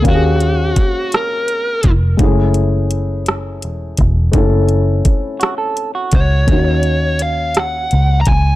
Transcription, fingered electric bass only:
\new Staff \with { instrumentName = "Fingered electric bass" } { \clef bass \time 6/8 \key ges \major \tempo 4. = 56 ees,4 r4. f,,8 | ges,,2 fes,,8 fes,,8 | ges,,4 r4. des,8 | ees,2 des,8 des,8 | }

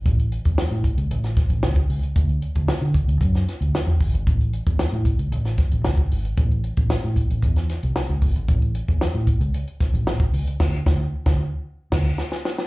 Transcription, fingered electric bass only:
\new Staff \with { instrumentName = "Fingered electric bass" } { \clef bass \time 4/4 \key d \lydian \tempo 4 = 114 a,,8 r16 e,16 r16 a,16 r16 cis,16 a,,8 r16 a,,16 cis,16 r16 cis,16 r16 | d,8 r16 d,16 r16 d16 r16 d,16 fis,8 r16 d,16 r16 e,16 g,,16 gis,,16 | a,,8 r16 e,16 r16 a,16 r16 cis,16 a,,8 r16 a,,16 cis,16 r16 gis,,16 r16 | a,,8 r16 a,,16 r16 a,16 r16 a,,16 e,8 r16 c,16 r16 cis,16 g,,16 gis,,16 |
a,,8 r16 e,16 r16 a,16 r16 cis,16 r8. a,,16 a,,16 r16 cis,16 r16 | d,8 d,8 r16 d,8 r8. d,8 r4 | }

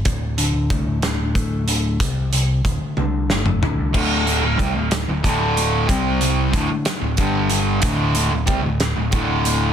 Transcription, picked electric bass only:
\new Staff \with { instrumentName = "Picked electric bass" } { \clef bass \time 6/8 \key c \lydian \tempo 4. = 62 d,,8. d,,16 c,16 d,,8 d,,16 d,,4 | c,4 d,,16 r16 c,8 g,,8 d,,16 c,16 | d,,8. d,,16 c,16 d,,8 d,,16 d,,4 | c,4 d,,16 r8 d,,16 g,,4 |
d,,8. d,,16 c,16 d,,8 d,,16 d,,4 | }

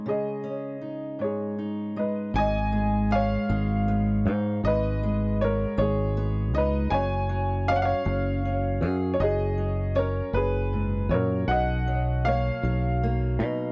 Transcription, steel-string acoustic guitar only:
\new Staff \with { instrumentName = "Steel-string acoustic guitar" } { \clef bass \time 6/8 \key gis \dorian \tempo 4. = 53 << { r8 cis'8 dis'4 dis'4 | r4 b4 b8 dis'8 | r4 b4 b8 dis'8 | r4 cis'4 cis'8 gis'8 |
r4 cis'2 | r4 ais4 ais8 dis'8 | } \\ { cis4. gis,4 gis8 | gis,8 gis4 gis4. | gis,8 gis4 gis4. | fis,8 fis4 fis4. |
fis,8 fis4 fis,8 gis,8 ais,8 | b,8 fis4 fis4. | } >> }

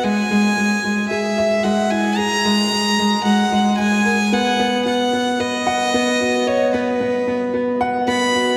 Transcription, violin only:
\new Staff \with { instrumentName = "Violin" } { \time 4/4 \key e \lydian \tempo 4 = 112 gis''2 e''4 fis''8 gis''8 | ais''2 fis''4 gis''4 | fis''4 fis''4 dis''2 | cis''8 b'2 r8 b''4 | }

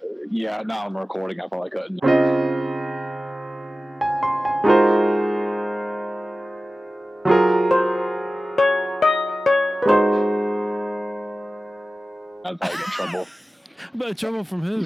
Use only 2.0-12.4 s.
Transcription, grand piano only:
\new Staff \with { instrumentName = "Grand piano" } { \time 6/8 \key aes \mixolydian \tempo 4. = 46 << { r2 r16 aes''16 c'''16 aes''16~ | aes''16 r2 r8. | r2. | r2. | } \\ { <des c' f' ees''>2. | <aes ees' f' ges' bes' c''>2. | <ges f' aes' bes'>2. | <aes ees' ges' c''>2. | } >> }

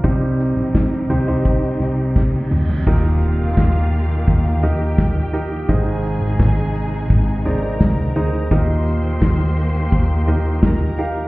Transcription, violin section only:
\new Staff \with { instrumentName = "Violin section" } { \time 4/4 \key ees \major \tempo 4 = 85 r1 | <f' f''>2~ <f' f''>8 <g' g''>4. | <aes' aes''>2~ <aes' aes''>8 <bes' bes''>4. | <c'' c'''>2. <bes' bes''>4 | }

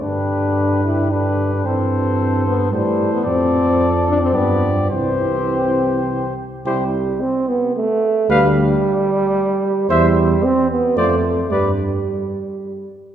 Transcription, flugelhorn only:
\new Staff \with { instrumentName = "Flugelhorn" } { \time 3/4 \key a \dorian \tempo 4 = 111 g'2 g'4 | a'2 a'4 | \key c \major a'2 g'4 | g'2~ g'8 r8 |
g'8 r2 r8 | b'8 r2 r8 | c''8 r4. c''8 r8 | b'8 r2 r8 | }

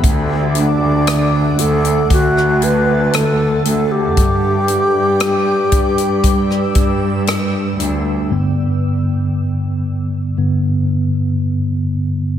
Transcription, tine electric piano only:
\new Staff \with { instrumentName = "Tine electric piano" } { \clef bass \time 4/4 \key g \major \tempo 4 = 58 d8 a8 d8 a8 d8 a8 d8 a8 | g8 d'8 g8 d'8 g8 d'8 g8 d'8 | <g, d b>2 <g, d b>8 r4. | }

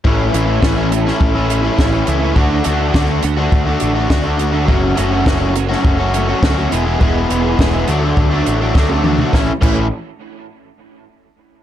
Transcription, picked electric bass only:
\new Staff \with { instrumentName = "Picked electric bass" } { \clef bass \time 4/4 \key a \major \tempo 4 = 103 a,,8 a,,8 a,,4 a,,4 a,,8 cis,8 | d,8 d,8 d,8 d,8 d,8 a,,8 d,4 | fis,,8 fis,,8 fis,,4 fis,,4 d,8 e,,8 | e,,8 e,,8 e,,8 d,8 d,8 a,,8 d,4 |
a,,8 a,,8 r2. | }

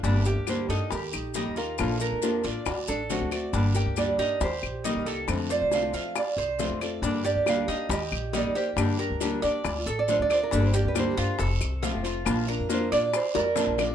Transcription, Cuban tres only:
\new Staff \with { instrumentName = "Cuban tres" } { \time 4/4 \key g \minor \tempo 4 = 138 d'8 g'4 ees'8 g'4 ees'8 f'8~ | f'8 bes'4 d''4 a'4 d''8 | d'8 g'4 ees'8 g'4 ees'8 a'8~ | a'8 c''4 f''4 c''4 d''8 |
d'8 g'4 ees'8 g'4 ees'8 g'8~ | g'8 bes'4 d''4 a'4 d''8 | d'8 g'4 f'8 a'4 f'8 f'8~ | f'8 bes'4 d''4 bes'4 d''8 | }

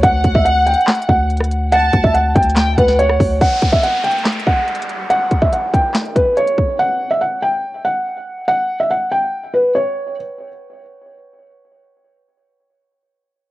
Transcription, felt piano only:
\new Staff \with { instrumentName = "Felt piano" } { \time 4/4 \key d \major \tempo 4 = 142 fis''8. e''16 fis''8 g''4 fis''4. | fis''8. e''16 fis''8 g''4 b'8 cis''4 | fis''8. e''16 fis''8 g''4 fis''4. | fis''8. e''16 fis''8 g''4 b'8 cis''4 |
fis''8. e''16 fis''8 g''4 fis''4. | fis''8. e''16 fis''8 g''4 b'8 cis''4 | r1 | r1 | }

